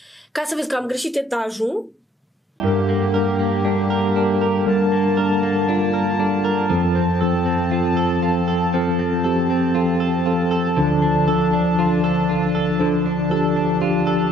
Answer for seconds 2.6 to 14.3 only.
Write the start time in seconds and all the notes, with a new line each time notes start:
Already playing: E3 C4 E4 G4 D5 G5
2.63 G2 D3 G3 A#3 D4 G4 A#4
2.89 A#3
3.14 G3 D4 A#4
3.39 A#3
3.65 G3 D4 A#4
3.90 A#4
4.16 G3 D4 A#4
4.41 A#4
4.66 G2 G3 D4 A#4 A5
4.92 A#3
5.17 G3 D4 A#4
5.43 A#3
5.68 G3 D4 F4
5.94 A#4
6.19 G3 D4 A4
6.45 A#4
6.70 F2 F3 C4 A4
6.95 C4
7.21 F3 C4 A4
7.46 C4
7.71 F3 C4 F4 A4
7.97 A4
8.23 F3 C4 F4 A4
8.48 A4
8.74 F3 C4 A4
8.99 C4
9.24 F3 C4 G4 A4
9.50 C4
9.75 F3 C4 F4 A4
10.00 A4
10.26 F3 C4 F4 A4
10.51 A4
10.77 D2 D3 F3 D4 A4
11.02 D4
11.27 F3 D4 A4
11.53 D4
11.79 F3 D4 F4 A4
12.04 A4
12.29 F3 D4 F4 A4
12.55 A4
12.80 D3 F3 D4 A4
13.06 D4
13.30 F3 D4 G4 A4
13.56 D4
13.81 F3 D4 F4 G4
14.07 A4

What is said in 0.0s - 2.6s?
Ca să vezi că am greșit etajul,